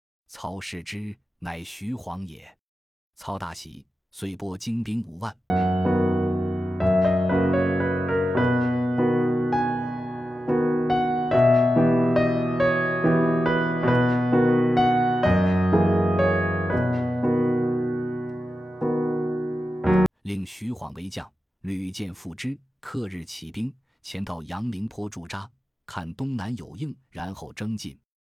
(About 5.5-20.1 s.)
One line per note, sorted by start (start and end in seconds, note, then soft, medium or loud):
5.50 5.83 F#2 soft
5.50 6.81 F#5 medium
5.85 6.78 D#3 soft
5.85 6.78 B3 soft
5.85 6.78 F#4 soft
6.80 7.29 F#2 soft
6.80 7.05 E5 soft
7.05 7.30 D#5 soft
7.29 8.34 C#3 soft
7.29 8.35 A#3 soft
7.29 8.35 F#4 soft
7.29 7.55 B4 soft
7.53 7.81 C#5 soft
7.80 8.08 B4 soft
8.08 8.38 A#4 soft
8.35 8.94 B2 soft
8.35 9.53 B4 medium
8.98 10.45 D#3 soft
8.98 10.45 B3 soft
8.98 10.45 F#4 soft
9.52 10.91 G#5 medium
10.48 11.29 D#3 soft
10.48 11.30 B3 soft
10.48 11.30 F#4 soft
10.90 11.33 F#5 medium
11.31 11.74 B2 soft
11.31 12.17 E5 medium
11.76 13.02 E3 soft
11.76 13.02 B3 soft
11.76 13.02 G4 soft
12.16 12.61 D#5 medium
12.60 13.47 C#5 medium
13.04 13.85 E3 soft
13.04 13.85 B3 soft
13.04 13.86 G4 soft
13.46 13.86 B4 medium
13.83 14.28 B2 soft
13.88 14.77 B4 medium
14.32 15.20 D#3 soft
14.32 15.20 B3 soft
14.32 15.20 F#4 soft
14.77 15.24 F#5 medium
15.23 15.71 F#2 medium
15.23 16.20 D#5 medium
15.72 16.68 E3 soft
15.72 16.68 A#3 soft
15.72 16.68 G#4 soft
16.19 16.71 C#5 medium
16.70 17.21 B2 soft
16.70 18.26 B4 soft
17.23 18.77 D#3 soft
17.23 18.77 B3 soft
17.23 18.78 F#4 soft
18.81 19.84 D#3 soft
18.81 19.84 B3 soft
18.81 19.84 F#4 soft
19.84 20.06 D#2 soft
19.84 20.06 F#3 medium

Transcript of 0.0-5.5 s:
曹视之，乃徐晃也。曹大喜，遂拨精兵五万，